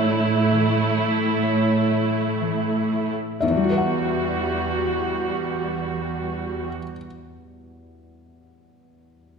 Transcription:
Already playing: A2 E3 A3 E4 C#5 E5
0.12 E4
0.54 E3
0.98 A3
1.43 C#5
1.91 A3
2.41 E3
2.93 E4
3.40 E2 G3 F#4 E5
3.50 E3
3.57 G3
3.64 F#4
3.70 B4
3.78 F#5

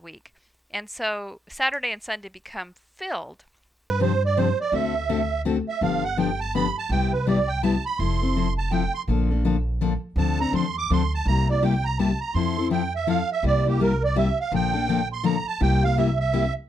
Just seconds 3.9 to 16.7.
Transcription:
Already playing: G2 B4
4.00 C3 F3 C4 D4 G4 C5
4.26 D5
4.37 C3 F3 C4 D4 G4 C5
4.61 D5
4.72 D2 D3 A3 C4 F#4 A4 E5
5.09 D3 A3 C4 F#4 A4
5.45 D3 A3 C4 F#4 A4
5.69 E5
5.81 G1 D3 F3 B3 D4 G4 F5
6.04 F#5
6.17 D3 F3 B3 D4 G4 G5
6.40 A5
6.55 D3 F3 B3 D4 G4 B5
6.78 A5
6.89 C2 C3 G3 B3 E4 G4 G5
7.13 B4
7.27 C3 G3 B3 E4 G4 D5
7.48 G5
7.63 C3 G3 B3 E4 G4 A5
7.86 B5
7.98 F1 F3 C4 E4 A4 C6
8.21 C4 E4 A4
8.36 F3 C4 E4 A4
8.58 A5
8.71 F3 C4 E4 A4 G5
8.94 C6
9.08 A#1 D3 F3 A#3 D4 A4
9.30 A#3 D4 A4
9.45 D3 F3 A#3 D4 A4
9.81 D3 F3 A#3 D4 A4
10.16 D2 D3 F3 C4 D4 A4 A5
10.40 C4 D4 A4 A#5
10.53 E2 D3 F3 C4 D4 A4 C6
10.78 D6
10.90 D2 D3 F3 C4 D4 A4 C6
11.14 A5
11.26 C2 C3 G3 A#3 E4 G4 A#5
11.49 A#3 E4 G4 D5
11.62 C3 G3 A#3 E4 G4 G5
11.85 A#5
11.99 C3 G3 A#3 E4 G4 A5
12.20 A#5
12.34 F2 F3 C4 E4 A4 C6
12.57 C4 E4 A4
12.70 F3 C4 E4 A4 G5
12.96 E5
13.07 F3 C4 E4 A4 F5
13.32 E5
13.43 C2 C3 G3 A#3 E4 G4
13.47 D5
13.66 A#3 E4 G4
13.80 C3 G3 A#3 E4 G4 A#4
14.04 D5
14.16 C3 G3 A#3 E4 G4 E5
14.40 F5
14.52 A#1 D3 F3 A#3 D4 A4 G5
14.74 A#3 D4 A4
14.88 D3 F3 A#3 D4 A4
15.13 C6
15.23 D3 F3 A#3 D4 A4 A#5
15.48 A5
15.60 C2 C3 G3 A#3 E4 G4 G5
15.84 A#3 E4 G4 F5
15.97 C3 G3 A#3 E4 G4 E5
16.20 E5
16.33 C3 G3 A#3 E4 G4

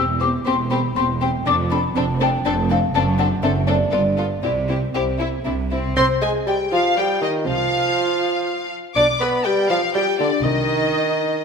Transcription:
Already playing: E1 E2 E6
0.20 C4 G4 C5 D6
0.45 E1 E2 C4 G4 C5 C6
0.71 C4 G4 C5 B5
0.95 E1 E2 C4 G4 C5 C6
1.21 C4 G4 C5 G5
1.45 F1 F2 C4 D4 A4 D6
1.70 C4 D4 A4 B5
1.95 F1 F2 C4 D4 A4 A5
2.20 C4 D4 A4 G5
2.44 F1 F2 C4 D4 A4 A5
2.70 C4 D4 A4 F5
2.94 F#1 F#2 C4 D4 A4 A5
3.19 C4 D4 A4 F#5
3.43 F#1 F#2 C4 D4 A4 E5
3.67 C4 D4 A4 D5
3.91 G1 G2 B3 F4 A4 D5
4.18 B3 F4 A4
4.43 C2 C3 C4 E4 G4 D5
4.69 C4 E4 G4
4.94 C2 C3 C4 E4 G4 C5
5.19 C4 E4
5.45 C2 C3 C4 D4 E4
5.72 C4 E4
5.96 C2 C3 C4 C5 C6
6.21 G#3 G#4 G#5
6.46 G3 G4 G5
6.72 F3 F4 F5
6.96 G3 G4 G5
7.21 D#3 D#4 D#5
7.46 C2 C3 F3 F4 F5
8.95 B1 B2 D4 D5 D6
9.20 B3 B4 B5
9.44 G3 G4 G5
9.69 F3 F4 F5
9.95 G3 G4 G5
10.19 D3 D4 D5
10.43 C2 C3 D#3 D#4 D#5

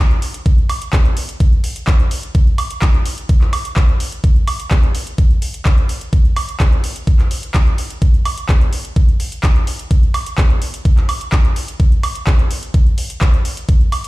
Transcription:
0.11 closed hi-hat
0.22 open hi-hat
0.34 closed hi-hat
0.46 kick, closed hi-hat
0.58 closed hi-hat
0.69 open hi-hat, high woodblock
0.82 closed hi-hat
0.93 kick, clap, closed hi-hat
1.05 closed hi-hat
1.17 open hi-hat
1.29 closed hi-hat
1.40 kick, closed hi-hat
1.52 closed hi-hat
1.64 open hi-hat
1.76 closed hi-hat
1.87 kick, clap, closed hi-hat
2.00 closed hi-hat
2.11 open hi-hat
2.23 closed hi-hat
2.35 kick, closed hi-hat
2.47 closed hi-hat
2.58 open hi-hat, high woodblock
2.71 closed hi-hat
2.82 kick, clap, closed hi-hat
2.94 closed hi-hat
3.06 open hi-hat
3.18 closed hi-hat
3.29 kick, closed hi-hat
3.41 clap, closed hi-hat
3.53 open hi-hat, high woodblock
3.65 closed hi-hat
3.76 kick, clap, closed hi-hat
3.89 closed hi-hat
4.00 open hi-hat
4.12 closed hi-hat
4.24 kick, closed hi-hat
4.36 closed hi-hat
4.48 open hi-hat, high woodblock
4.60 closed hi-hat
4.71 kick, clap, closed hi-hat
4.83 closed hi-hat
4.95 open hi-hat
5.07 closed hi-hat
5.18 kick, closed hi-hat
5.30 closed hi-hat
5.42 open hi-hat
5.54 closed hi-hat
5.65 kick, clap, closed hi-hat
5.78 closed hi-hat
5.89 open hi-hat
6.01 closed hi-hat
6.13 kick, closed hi-hat
6.25 closed hi-hat
6.36 open hi-hat, high woodblock
6.49 closed hi-hat
6.60 kick, clap, closed hi-hat
6.72 closed hi-hat
6.84 open hi-hat
6.96 closed hi-hat
7.07 kick, closed hi-hat
7.19 clap, closed hi-hat
7.31 open hi-hat
7.43 closed hi-hat
7.54 kick, clap, closed hi-hat
7.67 closed hi-hat
7.78 open hi-hat
7.90 closed hi-hat
8.02 kick, closed hi-hat
8.14 closed hi-hat
8.25 open hi-hat, high woodblock
8.38 closed hi-hat
8.49 kick, clap, closed hi-hat
8.61 closed hi-hat
8.73 open hi-hat
8.85 closed hi-hat
8.96 kick, closed hi-hat
9.08 closed hi-hat
9.20 open hi-hat
9.32 closed hi-hat
9.43 kick, clap, closed hi-hat
9.56 closed hi-hat
9.67 open hi-hat
9.79 closed hi-hat
9.91 kick, closed hi-hat
10.03 closed hi-hat
10.14 open hi-hat, high woodblock
10.26 closed hi-hat
10.38 kick, clap, closed hi-hat
10.50 closed hi-hat
10.62 open hi-hat
10.74 closed hi-hat
10.85 kick, closed hi-hat
10.97 clap, closed hi-hat
11.09 open hi-hat, high woodblock
11.21 closed hi-hat
11.32 kick, clap, closed hi-hat
11.45 closed hi-hat
11.56 open hi-hat
11.68 closed hi-hat
11.80 kick, closed hi-hat
11.92 closed hi-hat
12.03 open hi-hat, high woodblock
12.15 closed hi-hat
12.27 kick, clap, closed hi-hat
12.39 closed hi-hat
12.51 open hi-hat
12.63 closed hi-hat
12.74 kick, closed hi-hat
12.86 closed hi-hat
12.98 open hi-hat
13.10 closed hi-hat
13.21 kick, clap, closed hi-hat
13.34 closed hi-hat
13.45 open hi-hat
13.57 closed hi-hat
13.69 kick, closed hi-hat
13.81 closed hi-hat
13.92 open hi-hat, high woodblock

